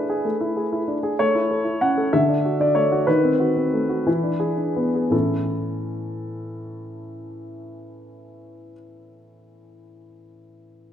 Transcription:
0.00 0.23 A3 soft
0.00 0.19 D4 soft
0.00 0.27 E4 soft
0.00 0.09 G#4 soft
0.00 0.88 B4 medium
0.09 0.34 G#4 soft
0.25 1.16 A3 soft
0.41 0.66 E4 soft
0.57 0.81 G#4 soft
0.72 0.97 E4 soft
0.88 1.12 D4 soft
1.03 1.19 G#4 soft
1.19 2.10 A3 soft
1.19 1.81 C#5 medium
1.35 1.60 E4 soft
1.51 1.75 A4 soft
1.64 1.90 E4 soft
1.81 2.07 C#4 soft
1.81 2.13 F#5 medium
1.98 2.13 A4 soft
2.13 3.05 D3 soft
2.13 2.60 E5 medium
2.29 2.54 D4 soft
2.45 2.70 F#4 soft
2.60 2.85 D4 soft
2.60 2.76 D5 medium
2.75 3.01 A3 soft
2.75 3.07 C#5 medium
2.92 3.08 F#4 soft
3.07 4.04 D#3 soft
3.07 4.77 B4 medium
3.23 3.50 C4 soft
3.40 3.66 F#4 soft
3.56 3.83 C4 soft
3.73 4.00 A3 soft
3.89 4.07 F#4 soft
4.07 5.10 E3 soft
4.23 4.52 D4 soft
4.40 4.69 G#4 soft
4.58 4.87 D4 soft
4.76 5.05 B3 soft
4.95 5.13 G#4 soft
5.10 8.71 A2 soft
5.10 8.72 E3 soft
5.10 8.73 C#4 soft
5.10 8.73 E4 soft
5.10 8.73 A4 soft

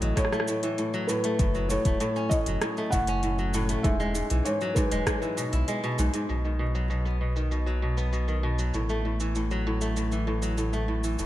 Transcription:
0.00 0.12 A1 medium
0.00 0.16 A2 medium
0.00 0.62 E3 medium
0.00 0.93 F#3 medium
0.00 0.32 A3 medium
0.00 0.35 B3 medium
0.00 0.18 D#5 loud
0.00 closed hi-hat soft
0.00 shaker soft
0.16 0.47 A2 medium
0.16 1.11 C#5 medium
0.16 kick medium
0.16 cross-stick soft
0.16 closed hi-hat soft
0.16 shaker soft
0.25 cross-stick soft
0.32 1.24 A3 medium
0.32 cross-stick soft
0.32 shaker soft
0.40 cross-stick medium
0.48 0.77 A2 medium
0.48 shaker medium
0.63 1.44 E3 medium
0.63 closed hi-hat medium
0.63 shaker soft
0.78 1.08 A2 medium
0.78 closed hi-hat soft
0.78 shaker soft
0.94 1.44 F#3 medium
0.94 shaker soft
1.07 1.39 A2 medium
1.07 1.65 B4 medium
1.07 shaker medium
1.24 1.85 A3 medium
1.24 closed hi-hat medium
1.24 shaker soft
1.39 1.77 F#1 loud
1.39 1.69 A2 medium
1.39 kick loud
1.39 closed hi-hat soft
1.39 shaker soft
1.55 2.46 F#3 medium
1.55 shaker soft
1.69 1.99 A2 loud
1.69 2.32 C#5 medium
1.69 shaker medium
1.85 1.96 E1 loud
1.85 2.77 A3 medium
1.85 kick medium
1.85 closed hi-hat medium
1.85 shaker soft
2.00 2.30 A2 loud
2.00 closed hi-hat soft
2.00 shaker soft
2.16 3.08 C#4 medium
2.16 shaker soft
2.29 2.62 A2 medium
2.29 2.93 D#5 medium
2.29 kick medium
2.29 shaker medium
2.46 2.57 F#1 medium
2.46 3.38 F#3 medium
2.46 closed hi-hat medium
2.46 shaker soft
2.61 2.92 A2 medium
2.61 cross-stick medium
2.61 closed hi-hat soft
2.61 shaker soft
2.77 3.69 A3 medium
2.77 shaker soft
2.90 3.76 F#1 medium
2.90 3.22 A2 loud
2.90 3.79 F#5 loud
2.90 kick medium
2.90 shaker medium
3.07 4.82 C#4 loud
3.07 closed hi-hat medium
3.07 shaker soft
3.23 3.53 A2 medium
3.23 closed hi-hat soft
3.23 shaker soft
3.38 3.89 F#3 medium
3.38 shaker soft
3.54 3.89 A2 loud
3.54 shaker medium
3.69 3.90 A3 medium
3.69 closed hi-hat medium
3.69 shaker soft
3.83 4.22 E1 medium
3.83 4.14 G#2 loud
3.83 4.47 E5 medium
3.83 kick loud
3.83 closed hi-hat soft
3.83 shaker soft
4.00 4.90 G#3 medium
4.00 shaker soft
4.15 4.45 G#2 medium
4.15 shaker medium
4.30 4.41 B1 loud
4.30 5.21 E3 medium
4.30 closed hi-hat medium
4.30 shaker soft
4.45 4.75 G#2 medium
4.45 4.77 C#5 medium
4.45 closed hi-hat soft
4.45 shaker soft
4.61 6.34 F#3 loud
4.61 shaker soft
4.74 5.06 G#2 loud
4.74 5.63 B4 medium
4.74 kick medium
4.74 shaker medium
4.92 5.02 E1 medium
4.92 5.67 G#3 medium
4.92 closed hi-hat medium
4.92 shaker soft
5.07 5.42 G#2 medium
5.07 kick medium
5.07 cross-stick medium
5.07 closed hi-hat soft
5.07 shaker soft
5.22 5.42 E3 medium
5.22 shaker soft
5.37 5.82 B2 medium
5.37 shaker medium
5.52 5.63 B1 medium
5.52 6.50 E4 medium
5.52 closed hi-hat medium
5.52 shaker soft
5.68 6.34 G#3 medium
5.68 closed hi-hat soft
5.68 shaker soft
5.84 6.03 B2 loud
5.84 shaker soft
5.99 6.09 B1 loud
5.99 6.13 G#2 loud
5.99 shaker medium
6.14 6.34 G#2 medium
6.14 closed hi-hat medium
6.14 shaker soft
6.29 8.71 B1 medium
6.29 6.49 B2 medium
6.29 shaker soft
6.44 6.65 D#3 medium
6.44 shaker soft
6.59 6.89 B2 medium
6.75 7.41 F#3 medium
6.75 shaker medium
6.90 7.20 B2 medium
6.90 shaker soft
7.05 7.97 B3 medium
7.05 shaker soft
7.21 7.41 B2 medium
7.36 7.57 D#3 medium
7.36 shaker medium
7.51 7.81 B2 medium
7.51 shaker soft
7.66 8.33 F#3 medium
7.66 shaker soft
7.82 8.11 B2 medium
7.97 9.84 B3 medium
7.97 shaker medium
8.13 8.33 B2 medium
8.13 shaker soft
8.28 8.48 D#3 medium
8.28 shaker soft
8.43 8.79 B2 medium
8.59 8.79 F#3 medium
8.59 shaker medium
8.74 11.16 A1 medium
8.74 9.04 A2 medium
8.74 shaker soft
8.89 9.81 A3 medium
8.89 shaker soft
9.05 9.35 A2 medium
9.20 10.11 E3 medium
9.20 shaker medium
9.35 9.66 A2 medium
9.35 shaker soft
9.51 10.41 F#3 medium
9.51 shaker soft
9.67 9.96 A2 medium
9.81 10.73 A3 medium
9.81 shaker medium
9.96 10.26 A2 medium
9.96 shaker soft
10.12 11.03 E3 medium
10.12 shaker soft
10.27 10.57 A2 medium
10.42 11.24 F#3 medium
10.42 shaker medium
10.58 10.87 A2 medium
10.58 shaker soft
10.73 11.25 A3 medium
10.73 shaker soft
10.88 11.18 A2 medium
11.04 11.24 E3 medium
11.04 shaker medium
11.19 11.25 F#1 medium
11.19 11.25 A2 medium
11.19 shaker soft

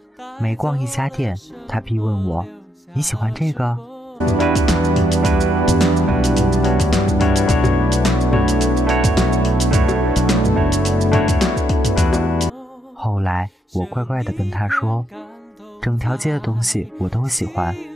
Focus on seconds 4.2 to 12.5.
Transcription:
4.20 4.63 E2 loud
4.20 7.45 E3 medium
4.20 4.38 G3 medium
4.20 7.45 G3 medium
4.20 11.94 B3 medium
4.20 4.39 D4 medium
4.20 11.94 D4 medium
4.20 4.40 E4 medium
4.20 4.41 F#4 medium
4.20 4.42 B4 loud
4.27 mid tom medium
4.27 shaker soft
4.38 5.20 G3 medium
4.38 5.21 D4 medium
4.38 5.21 E4 medium
4.38 5.22 F#4 medium
4.38 5.22 B4 loud
4.38 open hi-hat soft
4.55 kick loud
4.55 open hi-hat soft
4.55 shaker medium
4.68 5.62 E2 medium
4.68 snare loud
4.68 open hi-hat medium
4.68 shaker medium
4.84 shaker soft
4.96 mid tom medium
4.96 open hi-hat soft
5.12 open hi-hat medium
5.12 shaker medium
5.22 6.04 G3 medium
5.22 6.05 D4 medium
5.22 6.05 E4 medium
5.22 6.06 F#4 medium
5.22 6.06 B4 loud
5.22 kick loud
5.22 open hi-hat medium
5.22 shaker medium
5.41 shaker soft
5.68 6.03 E2 loud
5.68 mid tom medium
5.68 open hi-hat soft
5.68 shaker medium
5.81 snare loud
5.81 open hi-hat medium
5.81 shaker medium
5.97 shaker soft
6.07 6.80 B1 medium
6.07 6.61 G3 medium
6.07 6.61 D4 medium
6.07 6.61 E4 medium
6.07 6.62 F#4 medium
6.07 6.62 B4 medium
6.07 kick medium
6.24 open hi-hat soft
6.24 shaker medium
6.37 mid tom medium
6.37 open hi-hat medium
6.37 shaker medium
6.53 shaker soft
6.63 7.17 G3 medium
6.63 7.17 D4 medium
6.63 7.18 E4 medium
6.63 7.18 F#4 medium
6.63 7.18 C#5 medium
6.63 open hi-hat soft
6.80 6.90 D2 loud
6.80 kick loud
6.80 open hi-hat soft
6.80 shaker medium
6.93 7.44 G2 medium
6.93 snare loud
6.93 open hi-hat medium
6.93 shaker medium
7.08 kick medium
7.08 mid tom medium
7.08 shaker soft
7.20 7.29 G3 medium
7.20 7.29 D4 medium
7.20 7.30 E4 medium
7.20 7.30 F#4 medium
7.20 7.30 C#5 loud
7.20 kick loud
7.20 open hi-hat soft
7.36 open hi-hat soft
7.36 shaker medium
7.47 9.12 B1 medium
7.47 8.29 A3 medium
7.47 11.93 A3 medium
7.47 8.29 D4 medium
7.47 8.30 E4 medium
7.47 8.30 F#4 medium
7.47 8.31 C#5 medium
7.47 kick loud
7.47 open hi-hat medium
7.47 shaker medium
7.64 mid tom medium
7.64 high bongo medium
7.64 shaker soft
7.92 open hi-hat soft
7.92 shaker medium
8.05 snare medium
8.05 open hi-hat medium
8.05 shaker medium
8.21 shaker soft
8.32 8.85 A3 medium
8.32 8.86 D4 medium
8.32 8.86 E4 medium
8.32 8.86 F#4 medium
8.32 8.86 C#5 medium
8.32 mid tom medium
8.32 high bongo medium
8.48 open hi-hat soft
8.48 shaker medium
8.61 open hi-hat medium
8.61 shaker medium
8.77 shaker soft
8.87 9.69 A3 loud
8.87 9.69 D4 medium
8.87 9.70 E4 medium
8.87 9.70 F#4 medium
8.87 9.71 C#5 loud
8.87 open hi-hat soft
9.04 kick loud
9.04 mid tom medium
9.04 open hi-hat soft
9.04 shaker medium
9.17 10.10 B1 medium
9.17 snare medium
9.17 open hi-hat medium
9.17 high bongo medium
9.17 shaker medium
9.33 shaker soft
9.45 open hi-hat soft
9.60 open hi-hat soft
9.60 shaker medium
9.71 10.53 A3 medium
9.71 10.54 D4 medium
9.71 10.54 E4 medium
9.71 10.54 F#4 medium
9.71 10.55 C#5 medium
9.71 kick loud
9.71 mid tom medium
9.71 open hi-hat medium
9.71 shaker medium
9.88 high bongo medium
9.88 shaker soft
10.16 10.52 B1 loud
10.16 open hi-hat soft
10.16 shaker medium
10.29 snare loud
10.29 open hi-hat medium
10.29 shaker medium
10.44 mid tom medium
10.44 shaker soft
10.56 11.36 F#1 medium
10.56 11.10 A3 medium
10.56 11.10 D4 medium
10.56 11.10 E4 medium
10.56 11.10 F#4 medium
10.56 11.10 C#5 medium
10.56 kick medium
10.72 open hi-hat soft
10.72 shaker medium
10.85 open hi-hat medium
10.85 shaker medium
11.01 shaker soft
11.11 11.93 A3 loud
11.11 11.94 D4 medium
11.11 11.94 E4 medium
11.11 11.95 F#4 medium
11.11 11.95 C#5 loud
11.11 mid tom medium
11.11 open hi-hat soft
11.28 kick loud
11.28 open hi-hat soft
11.28 shaker medium
11.41 snare loud
11.41 open hi-hat medium
11.41 high bongo medium
11.41 shaker medium
11.57 kick medium
11.57 shaker soft
11.69 kick loud
11.69 open hi-hat soft
11.85 mid tom medium
11.85 open hi-hat medium
11.85 shaker medium
11.95 12.50 E2 loud
11.95 12.50 E3 medium
11.95 12.50 G3 medium
11.95 12.50 B3 medium
11.95 12.50 D4 medium
11.95 12.50 E4 medium
11.95 12.50 F#4 medium
11.95 12.50 B4 medium
11.95 kick loud
11.95 open hi-hat medium
11.95 shaker medium
12.13 high bongo medium
12.13 shaker soft
12.41 open hi-hat soft
12.41 shaker medium

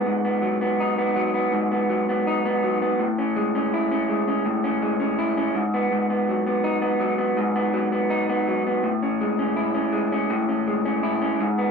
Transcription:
0.00 0.42 G#3 medium
0.00 0.23 B3 medium
0.06 1.51 G#2 medium
0.25 0.60 B3 medium
0.42 1.15 F#3 medium
0.61 0.97 B3 medium
0.80 2.26 D#4 medium
0.98 1.33 B3 medium
1.16 1.88 F#3 medium
1.34 1.70 B3 medium
1.52 2.99 G#2 medium
1.72 2.07 B3 medium
1.90 2.62 F#3 medium
2.09 2.44 B3 medium
2.27 3.07 D#4 medium
2.45 2.81 B3 medium
2.64 3.07 F#3 medium
2.82 3.07 B3 medium
2.99 4.44 A2 medium
3.18 3.54 C#4 medium
3.36 4.09 G#3 medium
3.55 3.90 C#4 medium
3.74 5.17 E4 medium
3.91 4.27 C#4 medium
4.09 4.82 G#3 medium
4.28 4.63 C#4 medium
4.46 5.55 A2 medium
4.64 4.99 C#4 medium
4.82 6.29 G#3 medium
5.00 5.36 C#4 medium
5.19 5.62 E4 medium
5.37 5.62 C#4 medium
5.55 5.91 G#2 medium
5.74 6.09 B3 medium
5.92 7.36 G#2 medium
6.10 6.45 B3 medium
6.29 6.99 F#3 medium
6.46 6.81 B3 medium
6.64 8.09 D#4 medium
6.82 7.17 B3 medium
7.00 7.72 F#3 medium
7.18 7.54 B3 medium
7.37 8.83 G#2 medium
7.55 7.91 B3 medium
7.74 8.46 F#3 medium
7.92 8.28 B3 medium
8.10 8.91 D#4 medium
8.29 8.65 B3 medium
8.48 8.92 F#3 medium
8.67 8.92 B3 medium
8.83 10.29 A2 medium
9.03 9.38 C#4 medium
9.21 9.92 G#3 medium
9.39 9.73 C#4 medium
9.56 11.02 E4 medium
9.74 10.11 C#4 medium
9.93 10.67 G#3 medium
10.12 10.48 C#4 medium
10.30 11.40 A2 medium
10.49 10.84 C#4 medium
10.67 11.71 G#3 medium
10.85 11.20 C#4 medium
11.03 11.48 E4 medium
11.22 11.48 C#4 medium
11.40 11.71 G#2 medium
11.58 11.71 B3 medium

